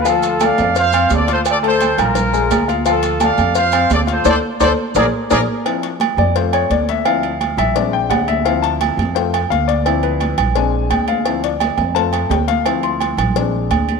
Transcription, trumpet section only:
X:1
M:4/4
L:1/8
Q:1/4=171
K:Ddor
V:1 name="Trumpet section"
[FA]2 [df]2 [cf]2 [Ad] [Ac] | [Ad] [Ac]2 [F_B]4 z | [FA]2 [df]2 [cf]2 [Ad] [Ac] | [Acd] z [Acd] z [_A_Bd] z [ABd] z |
z8 | z8 | z8 | z8 |
z8 | z8 |]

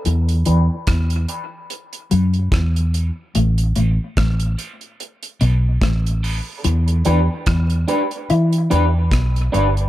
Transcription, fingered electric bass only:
X:1
M:4/4
L:1/16
Q:"Swing 16ths" 1/4=73
K:Em
V:1 name="Fingered electric bass" clef=bass
E,,2 E,, z E,,2 z4 F,,2 E,,3 z | A,,,2 A,,, z A,,,2 z4 B,,,2 A,,,3 z | E,,2 E,, z E,,2 z2 E,2 E,,2 B,,,2 G,,,2 |]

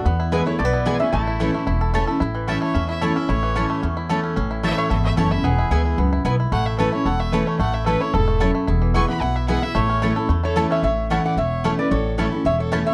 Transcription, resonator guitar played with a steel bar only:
X:1
M:4/4
L:1/8
Q:1/4=223
K:A
V:1 name="Resonator guitar played with a steel bar"
z2 B c d3 e | a6 z2 | z8 | z8 |
z8 | z8 | z8 | z8 |
z8 | z4 z c2 e | e2 f f e3 d | c2 c2 e c2 e |]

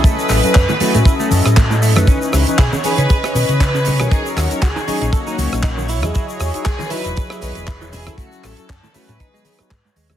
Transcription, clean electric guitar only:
X:1
M:4/4
L:1/16
Q:"Swing 16ths" 1/4=118
K:C#m
V:1 name="Clean electric guitar"
A, z3 C A,, A, A, E A, z2 A, A,, A, A, | C z3 E C, C C G C z2 C C, C C | D z3 F D, D D A D z2 D D, E E | E z3 G E, E E B E z2 E E, E E |
A, z3 C A,, A, A, D G, z2 G, G,, G, G, |]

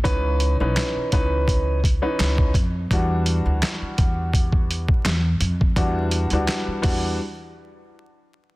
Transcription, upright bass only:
X:1
M:4/4
L:1/16
Q:"Swing 16ths" 1/4=84
K:Elyd
V:1 name="Upright bass" clef=bass
C,,3 B,,, z2 C,,4- C,, z C,,2 ^E,,2 | E,,3 =D,, z2 E,,4- E,, z E,,2 ^E,,2 | E,,3 =D,, z2 E,,2 z8 |]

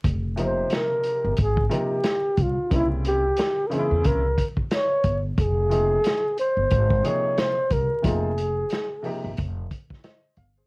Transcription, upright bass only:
X:1
M:4/4
L:1/16
Q:"Swing 16ths" 1/4=90
K:Fm
V:1 name="Upright bass" clef=bass
F,,,4 z3 G,,, A,,,2 z4 C,, z | C,,4 z3 =E,, C,,2 z4 G,,,2 | F,,,4 z3 G,,, A,,,2 z4 C,, z | F,,,4 z3 A,,, F,,,2 z4 G,,,2 |]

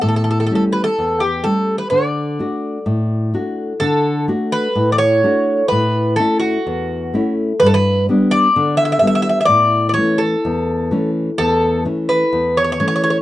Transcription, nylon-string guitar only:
X:1
M:4/4
L:1/8
Q:1/4=127
K:D
V:1 name="Nylon-string guitar"
A,,2 [G,A,C]2 E,,2 [G,A,C]2 | D,2 [A,DF]2 A,,2 [A,DF]2 | D,2 [A,DF]2 A,,2 [A,DF]2 | A,,2 [A,CE]2 E,,2 [A,CE]2 |
G,,2 [G,B,D]2 D,2 [G,B,D]2 | A,,2 [E,A,C]2 E,,2 [E,A,C]2 | E,,2 [E,A,C]2 E,,2 [E,A,C]2 |]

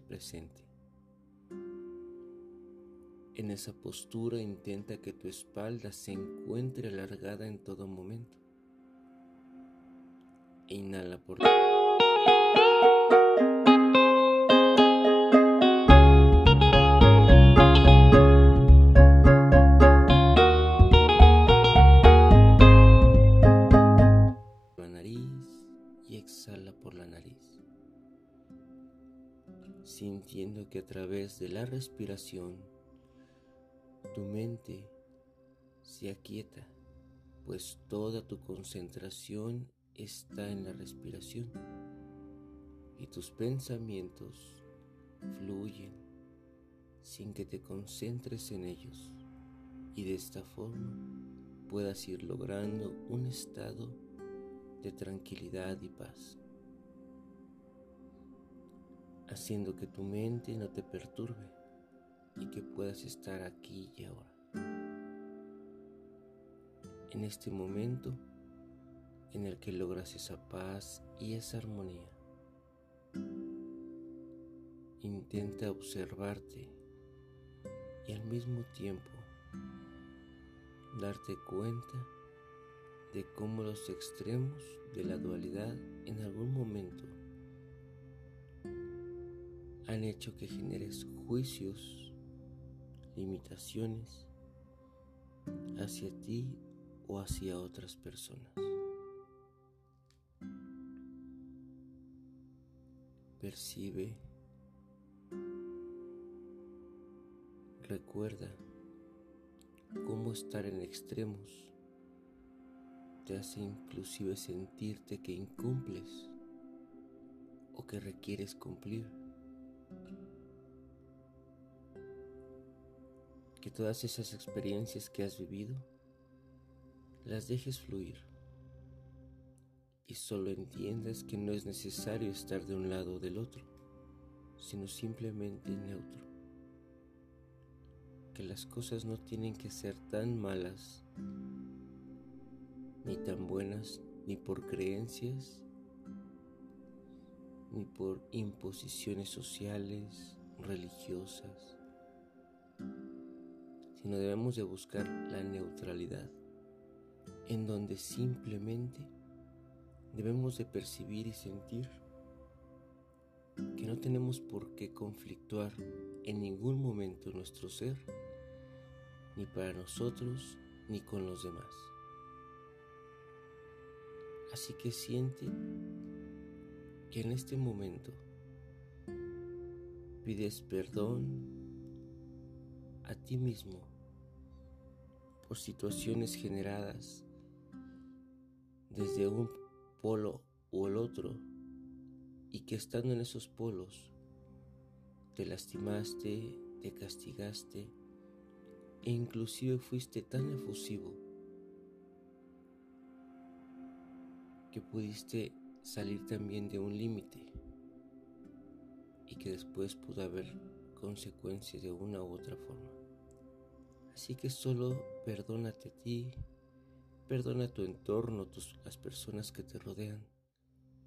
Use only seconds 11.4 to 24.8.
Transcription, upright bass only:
X:1
M:4/4
L:1/16
Q:"Swing 16ths" 1/4=108
K:Db
V:1 name="Upright bass" clef=bass
z16 | z16 | D,,3 E,, D,,2 D,,2 A,,,2 C,,2 D,,2 C,,2 | D,,3 C,, D,,2 D,,2 D,2 D,,4 D,,2 |
E,,3 F,, E,,2 E,,2 B,,,2 D,,2 E,,2 A,,,2 | A,,,3 B,,, A,,,2 A,,2 A,,2 A,,,2 z4 |]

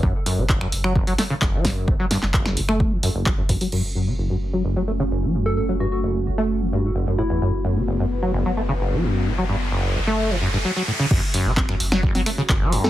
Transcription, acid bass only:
X:1
M:4/4
L:1/16
Q:1/4=130
K:F#m
V:1 name="Acid bass" clef=bass
F,, z F,, C, F,,, F,, z F, F,,, F, A, C, F,,, F, F,,2 | A,, F, =G,, z F,,,2 F,, A,2 E, F,, F,,, F, F,, F,, F, | F,, z F,, C, F,,, F,, z F, F,,, F, A, C, F,,, F, F,,2 | A,, F, =G,, z F,,,2 F,, A,2 E, G,, A,, F,,, F,, A,, E,, |
F,, z F,, C, F,,, F,, z F, F,,, F, A, C, F,,, F, F,,2 | A,, F, =G,, z F,,,2 F,, A,2 E, F,, G,, F, F, A,, C, | F,, z F,, C, F,,, F,, z F, F,,, F, A, C, F,,, F, F,,2 |]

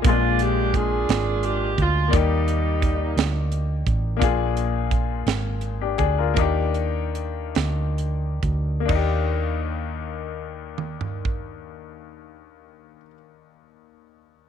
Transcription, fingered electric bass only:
X:1
M:6/8
L:1/8
Q:3/8=53
K:Eb
V:1 name="Fingered electric bass" clef=bass
B,,,3 A,,,2 D,, | E,,3 D,,2 =A,,, | B,,,3 A,,,2 D,, | E,,3 D,,2 D,, |
E,,6- | E,,6 |]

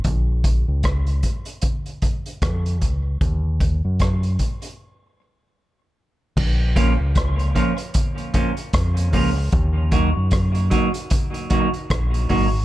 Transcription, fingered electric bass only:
X:1
M:4/4
L:1/16
Q:"Swing 16ths" 1/4=76
K:Bbm
V:1 name="Fingered electric bass" clef=bass
B,,,3 D,,3 z6 F,,2 D,,2 | E,,3 G,,3 z8 z2 | B,,,3 D,,3 z6 F,,2 D,,2 | E,,3 G,,3 z6 B,,,2 A,,,2 |]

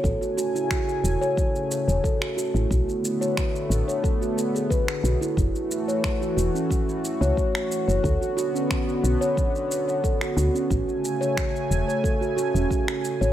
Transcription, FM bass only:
X:1
M:4/4
L:1/16
Q:1/4=90
K:A
V:1 name="FM bass" clef=bass
A,,, z4 z E,,, z4 E,,, z3 A,,, | B,,, z4 z A,,, z6 z B,,, z | F,,, z4 z E,,, z4 C,, z3 F,,, | D,, z4 z B,,, z6 z D,, z |
A,,, z4 z E,,, z4 E,,, z3 A,,, |]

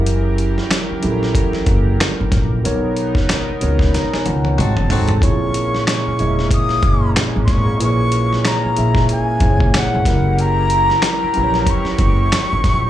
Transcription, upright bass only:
X:1
M:4/4
L:1/16
Q:"Swing 16ths" 1/4=93
K:F#mix
V:1 name="Upright bass" clef=bass
F,,,4 z2 A,,,2 z2 F,,,2 z =G,,, A,,,2 | B,,,4 z2 C,,2 z2 C,,2 G,,, F,,, G,,,2 | A,,,4 z2 E,,,2 z2 F,,,2 z G,,, G,,,2 | A,,,4 z2 A,,,2 z2 F,,,2 z E,,, F,,,2- |
F,,,4 z2 A,,,2 z2 F,,,2 z =G,,, A,,,2 |]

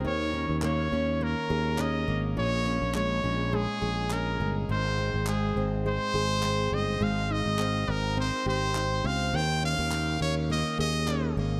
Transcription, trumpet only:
X:1
M:4/4
L:1/16
Q:"Swing 16ths" 1/4=103
K:Ab
V:1 name="Trumpet"
d4 d4 B4 e3 z | d4 d4 A4 B3 z | c4 A3 z c6 e2 | f2 e4 B2 c2 c4 f2 |
g2 f4 d2 e2 e4 z2 |]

